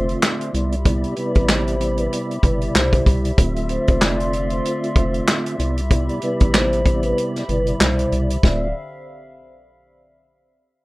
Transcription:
0.00 0.16 F1 medium
0.00 0.50 D3 medium
0.00 0.51 A3 medium
0.00 0.51 C4 medium
0.00 0.51 F4 medium
0.00 0.51 D5 medium
0.00 0.51 E5 medium
0.00 0.52 E5 loud
0.00 0.51 C6 medium
0.09 closed hi-hat soft
0.23 snare loud
0.23 clap loud
0.41 closed hi-hat medium
0.52 1.05 C2 medium
0.52 0.75 C3 medium
0.52 0.75 G3 medium
0.52 0.75 B3 medium
0.52 0.76 E4 medium
0.52 3.35 G4 medium
0.52 0.76 D5 loud
0.52 8.39 E5 medium
0.52 3.35 B5 medium
0.52 closed hi-hat medium
0.72 closed hi-hat medium
0.84 1.14 C3 medium
0.84 1.14 G3 medium
0.84 1.15 B3 medium
0.84 1.15 E4 medium
0.84 1.15 D5 loud
0.84 kick loud
0.84 closed hi-hat loud
1.04 closed hi-hat soft
1.16 1.76 C3 loud
1.16 1.76 G3 medium
1.16 1.77 B3 medium
1.16 1.77 E4 medium
1.16 1.45 B4 medium
1.16 1.77 D5 loud
1.16 closed hi-hat medium
1.35 2.08 A1 medium
1.35 kick medium
1.35 closed hi-hat medium
1.49 snare loud
1.49 clap medium
1.68 closed hi-hat soft
1.78 2.38 C3 medium
1.78 2.38 G3 medium
1.78 2.39 B3 medium
1.78 2.39 E4 medium
1.78 2.39 D5 loud
1.78 closed hi-hat medium
1.98 2.10 B4 medium
1.98 closed hi-hat medium
2.13 closed hi-hat medium
2.31 closed hi-hat soft
2.43 2.69 G1 medium
2.43 3.32 B2 medium
2.43 3.31 C3 medium
2.43 3.32 G3 medium
2.43 3.32 E4 medium
2.43 2.60 B4 medium
2.43 3.32 D5 loud
2.43 kick loud
2.43 closed hi-hat medium
2.61 closed hi-hat soft
2.75 3.00 C2 loud
2.75 3.03 C5 medium
2.75 snare loud
2.75 clap loud
2.93 kick loud
2.93 closed hi-hat medium
3.06 3.32 C2 medium
3.06 kick medium
3.06 closed hi-hat medium
3.25 closed hi-hat medium
3.37 3.78 D1 loud
3.37 5.56 D3 medium
3.37 5.56 A3 medium
3.37 5.56 C4 medium
3.37 5.57 F4 medium
3.37 5.58 F4 medium
3.37 5.58 D5 medium
3.37 5.57 E5 loud
3.37 5.58 C6 loud
3.37 kick loud
3.37 closed hi-hat loud
3.56 closed hi-hat soft
3.69 3.98 C5 medium
3.69 closed hi-hat medium
3.88 4.61 F1 medium
3.88 kick medium
3.88 closed hi-hat medium
4.02 4.49 D5 medium
4.02 snare loud
4.02 clap medium
4.20 closed hi-hat medium
4.33 closed hi-hat medium
4.50 4.64 C5 medium
4.50 closed hi-hat medium
4.65 closed hi-hat medium
4.84 closed hi-hat soft
4.95 5.21 F1 medium
4.95 5.12 C5 medium
4.95 kick loud
4.95 closed hi-hat medium
5.14 closed hi-hat soft
5.28 snare loud
5.28 clap loud
5.46 closed hi-hat medium
5.58 6.10 C2 medium
5.58 5.80 C3 loud
5.58 5.80 G3 medium
5.58 5.81 B3 medium
5.58 5.81 E4 loud
5.58 8.41 G4 medium
5.58 5.81 D5 loud
5.58 8.41 B5 loud
5.58 closed hi-hat medium
5.78 closed hi-hat medium
5.89 6.19 C3 medium
5.89 6.20 G3 medium
5.89 6.20 B3 medium
5.89 6.20 E4 medium
5.89 6.20 D5 loud
5.89 kick loud
5.89 closed hi-hat loud
6.09 closed hi-hat soft
6.22 6.81 C3 loud
6.22 6.81 G3 medium
6.22 6.82 B3 medium
6.22 6.82 E4 medium
6.22 6.51 B4 medium
6.22 6.82 D5 loud
6.22 closed hi-hat medium
6.40 7.13 A1 medium
6.40 kick loud
6.40 closed hi-hat medium
6.54 7.01 C5 medium
6.54 snare loud
6.54 clap medium
6.73 closed hi-hat soft
6.84 7.44 C3 loud
6.84 7.44 G3 medium
6.84 7.44 B3 medium
6.84 7.44 E4 medium
6.84 7.45 D5 loud
6.84 kick medium
6.84 closed hi-hat medium
7.03 7.16 B4 medium
7.03 closed hi-hat medium
7.18 closed hi-hat medium
7.36 snare soft
7.36 closed hi-hat medium
7.48 7.74 G1 loud
7.48 8.37 B2 medium
7.48 8.37 C3 medium
7.48 8.37 G3 medium
7.48 8.37 E4 loud
7.48 7.65 B4 medium
7.48 8.38 D5 loud
7.48 closed hi-hat medium
7.67 closed hi-hat medium
7.80 8.06 C2 loud
7.80 8.08 C5 medium
7.80 snare loud
7.80 clap loud
7.99 closed hi-hat medium
8.12 8.37 C2 loud
8.12 closed hi-hat medium
8.30 closed hi-hat medium
8.43 8.73 D1 loud
8.43 8.68 D3 medium
8.43 8.68 A3 medium
8.43 8.68 C4 medium
8.43 8.68 F4 medium
8.43 8.73 D5 medium
8.43 8.68 E5 loud
8.43 kick loud
8.43 snare medium

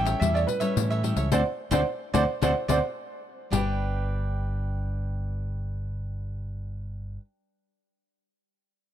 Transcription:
0.00 0.13 A1 medium
0.00 0.19 E3 medium
0.00 0.17 G3 medium
0.00 0.17 C#4 medium
0.00 0.18 E4 medium
0.00 0.18 G5 loud
0.05 0.20 A4 medium
0.05 0.20 C#5 medium
0.05 0.19 E5 medium
0.05 pandeiro medium
0.20 0.45 E2 loud
0.20 0.73 A2 medium
0.20 0.58 G3 medium
0.20 0.58 C#4 medium
0.20 0.58 E4 medium
0.20 0.34 G4 soft
0.20 0.34 A4 soft
0.20 0.34 C#5 medium
0.20 0.35 E5 loud
0.20 0.34 E5 medium
0.20 pandeiro medium
0.34 0.47 A4 medium
0.34 0.47 C#5 medium
0.34 0.39 D5 medium
0.34 0.47 E5 medium
0.34 pandeiro soft
0.47 0.99 B4 medium
0.47 muted cavaquinho stroke soft
0.47 pandeiro medium
0.60 0.99 G3 medium
0.60 0.99 C#4 medium
0.60 0.99 E4 medium
0.60 0.89 A4 medium
0.60 0.89 C#5 medium
0.60 0.88 E5 medium
0.60 pandeiro medium
0.76 1.12 A2 medium
0.76 1.29 E3 medium
0.76 pandeiro medium
0.90 1.02 A4 medium
0.90 1.03 C#5 medium
0.90 1.03 E5 medium
0.90 pandeiro soft
1.03 1.27 G3 medium
1.03 1.27 C#4 soft
1.03 1.27 E4 medium
1.03 1.17 G4 medium
1.03 1.17 A4 medium
1.03 1.16 C#5 medium
1.03 1.15 E5 medium
1.03 pandeiro medium
1.16 1.31 C#2 medium
1.16 1.31 A4 medium
1.16 1.30 C#5 medium
1.16 1.30 E5 medium
1.16 pandeiro medium
1.32 1.42 D2 medium
1.32 1.41 A3 medium
1.32 1.41 C4 medium
1.32 1.41 D4 loud
1.32 1.41 A4 loud
1.32 1.41 C5 medium
1.32 1.41 C5 loud
1.32 1.41 D5 medium
1.32 1.41 D5 loud
1.32 1.41 F#5 medium
1.32 pandeiro loud
1.71 1.82 D2 loud
1.71 1.81 A3 loud
1.71 1.81 C4 loud
1.71 1.81 D4 loud
1.71 1.81 A4 loud
1.71 1.81 C5 loud
1.71 1.82 C5 loud
1.71 1.80 D5 medium
1.71 1.81 D5 loud
1.71 1.82 F#5 medium
1.71 pandeiro loud
2.14 2.25 D2 loud
2.14 2.23 A3 loud
2.14 2.23 C4 loud
2.14 2.23 D4 medium
2.14 2.23 A4 medium
2.14 2.23 C5 loud
2.14 2.23 D5 loud
2.14 2.23 F#5 loud
2.14 pandeiro loud
2.42 2.52 D2 loud
2.42 2.51 A3 loud
2.42 2.51 C4 loud
2.42 2.51 D4 loud
2.42 2.51 A4 loud
2.42 2.51 C5 loud
2.42 2.51 D5 loud
2.42 2.51 D5 medium
2.42 2.51 F#5 loud
2.42 pandeiro loud
2.68 2.79 D2 loud
2.68 2.78 A3 loud
2.68 2.78 C4 loud
2.68 2.78 D4 loud
2.68 2.78 A4 medium
2.68 2.78 C5 medium
2.68 2.78 C5 loud
2.68 2.78 D5 loud
2.68 2.78 F#5 medium
2.68 pandeiro medium
3.50 7.17 G1 medium
3.50 7.19 G3 medium
3.50 7.20 D4 medium
3.50 7.21 D4 medium
3.50 7.21 G4 medium
3.50 7.22 B4 medium
3.50 7.17 G5 medium
3.50 pandeiro loud
3.56 7.24 B4 medium

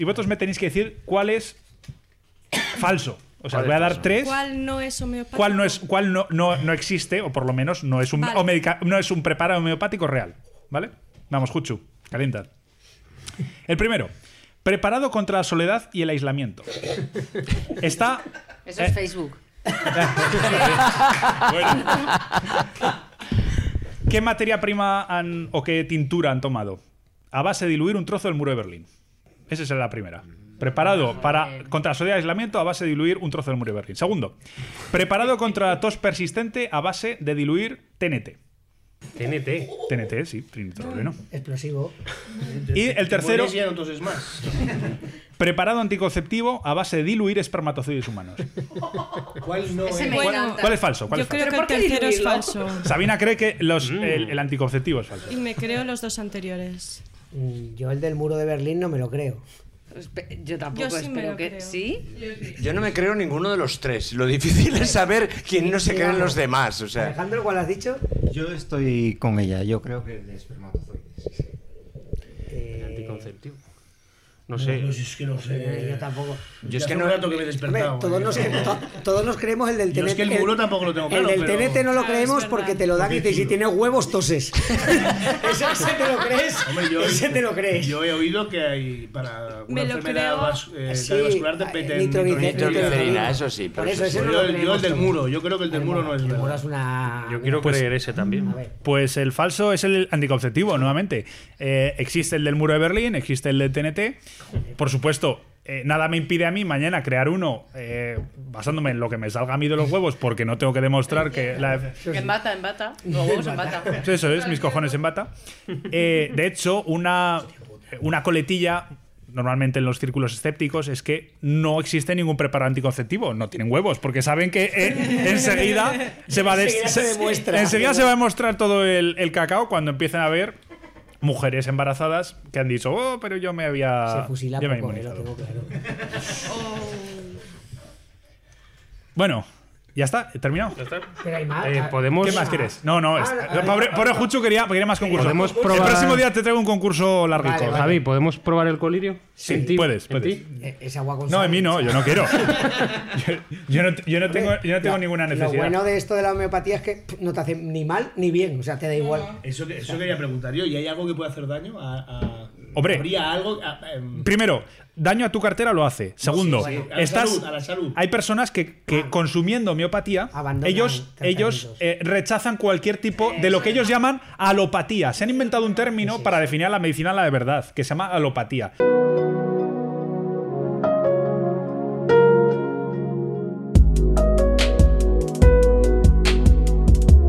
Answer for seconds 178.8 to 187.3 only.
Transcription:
178.80 180.39 D#3 medium
178.80 183.71 F#3 medium
178.80 180.39 B3 medium
178.80 180.39 F#4 medium
178.80 179.14 B4 loud
180.42 183.72 C#3 medium
180.42 187.29 G#3 medium
180.42 183.72 F4 medium
180.84 181.03 D#5 medium
181.04 181.63 C#5 medium
182.09 182.48 A#4 loud
183.75 184.76 G#1 loud
183.75 187.05 D#3 medium
183.75 187.29 B3 medium
183.75 187.05 F#4 medium
183.75 kick loud
183.75 closed hi-hat medium
183.96 closed hi-hat medium
184.17 184.37 D#5 medium
184.17 closed hi-hat medium
184.38 184.97 C#5 medium
184.38 closed hi-hat medium
184.59 clap loud
184.59 closed hi-hat medium
184.79 185.19 G#1 loud
184.79 kick medium
184.79 closed hi-hat medium
185.00 closed hi-hat medium
185.21 closed hi-hat soft
185.28 closed hi-hat medium
185.35 closed hi-hat medium
185.42 186.02 G#1 loud
185.42 185.81 B4 loud
185.42 kick loud
185.42 closed hi-hat medium
185.63 closed hi-hat medium
185.84 closed hi-hat medium
186.04 186.44 G#1 loud
186.04 kick loud
186.04 closed hi-hat medium
186.25 clap loud
186.25 closed hi-hat medium
186.46 186.86 G#1 loud
186.46 kick loud
186.46 closed hi-hat medium
186.67 closed hi-hat medium
186.88 187.08 G#1 loud
186.88 kick medium
186.88 closed hi-hat soft
186.95 closed hi-hat medium
187.02 closed hi-hat medium
187.09 187.29 C#2 loud
187.09 187.29 C#3 medium
187.09 187.29 F4 medium
187.09 kick loud
187.09 closed hi-hat medium

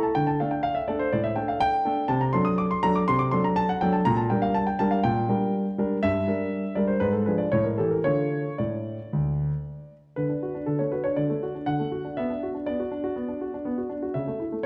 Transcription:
0.00 0.10 E4 soft
0.00 0.11 A4 medium
0.00 0.16 A5 medium
0.15 0.40 D3 medium
0.15 0.28 G5 medium
0.27 0.40 A5 medium
0.40 0.75 A3 soft
0.40 0.75 D4 soft
0.40 0.76 A4 soft
0.40 0.52 F5 medium
0.51 0.64 G5 medium
0.63 0.76 F5 medium
0.75 0.88 E5 medium
0.88 1.06 A3 medium
0.88 1.06 D4 soft
0.88 1.07 A4 medium
0.88 1.01 D5 medium
0.99 1.12 C5 medium
1.13 1.37 A2 medium
1.13 1.25 D5 medium
1.24 1.37 E5 medium
1.36 1.72 A3 soft
1.36 1.72 D4 soft
1.36 1.72 A4 soft
1.36 1.49 G5 medium
1.48 1.61 F5 medium
1.60 2.10 G5 loud
1.85 2.03 A3 medium
1.85 2.03 D4 soft
1.85 2.03 A4 medium
2.08 2.33 C3 medium
2.08 2.21 A5 medium
2.21 2.34 A#5 medium
2.33 2.69 F#3 soft
2.33 2.69 D4 soft
2.33 2.69 A4 soft
2.33 2.46 C6 medium
2.45 2.58 D#6 medium
2.58 2.71 D6 medium
2.71 2.83 C6 medium
2.83 3.01 F#3 soft
2.83 3.01 D4 soft
2.83 3.02 A4 medium
2.83 2.95 A#5 medium
2.96 3.08 D6 medium
3.08 3.32 C3 medium
3.08 3.20 C6 loud
3.19 3.32 D6 medium
3.31 3.68 F#3 soft
3.31 3.68 D4 soft
3.31 3.68 A4 medium
3.31 3.44 C6 medium
3.44 3.57 A#5 medium
3.56 3.69 A5 loud
3.69 3.82 F#5 medium
3.81 4.00 F#3 medium
3.81 4.00 D4 soft
3.81 4.00 A4 medium
3.81 3.94 G5 medium
3.93 4.06 A5 medium
4.05 4.30 A#2 medium
4.05 4.18 A#5 medium
4.17 4.30 A5 medium
4.30 4.66 G3 soft
4.30 4.66 D4 soft
4.30 4.66 A#4 medium
4.30 4.43 G5 medium
4.42 4.55 F5 medium
4.54 4.67 A5 medium
4.67 4.79 G5 medium
4.79 4.97 G3 soft
4.79 4.98 D4 medium
4.79 4.98 A#4 medium
4.79 4.92 A5 medium
4.91 5.04 F5 medium
5.03 5.28 A#2 medium
5.03 5.53 G5 medium
5.29 5.65 G3 soft
5.29 5.65 D4 soft
5.29 5.65 A#4 soft
5.78 5.96 G3 soft
5.78 5.97 D4 soft
5.78 5.97 A#4 medium
6.03 6.27 G2 medium
6.03 6.76 E5 medium
6.27 6.63 G3 soft
6.27 6.63 D4 soft
6.27 6.63 A#4 soft
6.75 6.94 G3 soft
6.75 6.94 D4 soft
6.75 6.95 A#4 soft
6.75 6.88 D5 medium
6.88 7.00 C5 medium
7.00 7.25 G#2 medium
7.00 7.13 B4 medium
7.13 7.26 A4 soft
7.26 7.45 F3 soft
7.26 7.45 D4 soft
7.26 7.45 G#4 soft
7.26 7.39 B4 medium
7.38 7.51 D5 medium
7.52 7.78 A2 medium
7.52 7.65 C#5 medium
7.64 7.78 A#4 soft
7.78 7.98 E3 soft
7.78 7.99 A3 soft
7.78 7.98 G4 soft
7.78 7.91 A4 medium
7.91 8.05 A#4 soft
8.04 8.43 D3 soft
8.04 8.48 A3 soft
8.04 8.48 F4 soft
8.04 8.58 C#5 medium
8.58 8.97 A2 soft
8.58 9.92 D5 medium
9.13 9.50 D2 soft
10.16 10.30 D3 soft
10.16 10.67 B4 medium
10.29 10.43 D4 soft
10.43 10.56 F#4 soft
10.55 10.68 D4 soft
10.66 10.79 D3 soft
10.66 10.79 A4 medium
10.79 10.93 A3 soft
10.79 10.92 C#5 soft
10.92 11.05 F#4 soft
10.92 11.04 B4 soft
11.04 11.18 D4 soft
11.04 11.17 C#5 medium
11.16 11.29 D3 soft
11.16 11.67 D5 medium
11.30 11.43 A3 soft
11.43 11.56 F#4 soft
11.55 11.68 D4 soft
11.66 11.79 D3 soft
11.66 12.17 F#5 medium
11.79 11.93 A3 soft
11.92 12.05 F#4 soft
12.05 12.17 D4 soft
12.17 12.30 B3 medium
12.17 12.47 E5 medium
12.30 12.43 D4 soft
12.43 12.56 F#4 soft
12.55 12.68 D4 soft
12.66 12.79 B3 soft
12.66 13.87 D5 medium
12.80 12.93 F#4 soft
12.91 13.05 D4 soft
13.04 13.17 F#4 soft
13.16 13.29 B3 soft
13.28 13.42 D4 soft
13.41 13.55 F#4 soft
13.54 13.67 D4 soft
13.65 13.78 B3 medium
13.78 13.92 F#4 soft
13.89 14.04 D4 soft
14.03 14.16 F#4 soft
14.14 14.28 C#3 soft
14.14 14.44 E5 medium
14.27 14.41 A3 soft
14.40 14.53 E4 soft
14.52 14.66 A3 soft

